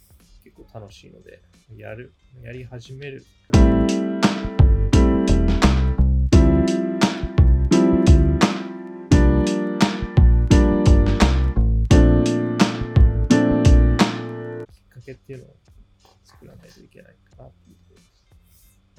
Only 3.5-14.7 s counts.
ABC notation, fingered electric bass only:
X:1
M:4/4
L:1/8
Q:"Swing 16ths" 1/4=86
K:Dm
V:1 name="Fingered electric bass" clef=bass
A,,, z2 G,,, z E,,, C,, C,, | D,, z2 C,, z D,, z2 | C,, z2 B,,, z G,,, C,, A,,, | B,,, z2 A,,, z B,,, z2 |]